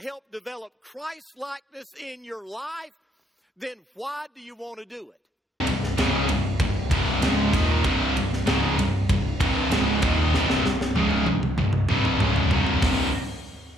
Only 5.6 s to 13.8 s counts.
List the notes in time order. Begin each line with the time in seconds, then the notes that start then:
5.67 C1 C2 G2, ride
5.84 snare
5.97 C#1 C#2 G#2 C#3, snare, ride
6.29 C1 C2 G2, ride
6.59 C1 C2 G2, kick, ride
6.90 C1 C2 G2 C3, kick, ride
7.20 C#1 C#2 G#2 C#3, snare, ride
7.52 D#1 D#2 A#2 D#3, kick, snare, ride
7.83 C1 C2 G2 C3, kick, ride
8.14 C1 C2 G2, ride
8.33 snare
8.46 C#1 C#2 G#2 C#3, snare, ride
8.78 C1 C2 G2, ride
9.09 C1 C2 G2, kick, ride
9.40 C1 C2 G2 C3, kick, ride
9.71 C#1 C#2 G#2 C#3, snare, ride
10.02 D#1 D#2 A#2 D#3, kick, ride
10.34 C1 C2 G2 C3, snare
10.50 snare
10.64 C1 C2 G2, snare
10.81 snare
10.95 C#1 C#2 G#2 C#3, high tom
11.11 high tom
11.26 C1 C2 G2, high tom
11.43 mid tom
11.58 C1 C2 G2, mid tom
11.73 mid tom
11.89 C1 C2 G2 C3, mid tom
12.05 mid tom
12.20 C#1 C#2 G#2 C#3, mid tom
12.36 floor tom
12.51 C1 C2 G2 C3, floor tom
12.67 floor tom
12.82 C1 C2 G2 C3, kick, snare, open hi-hat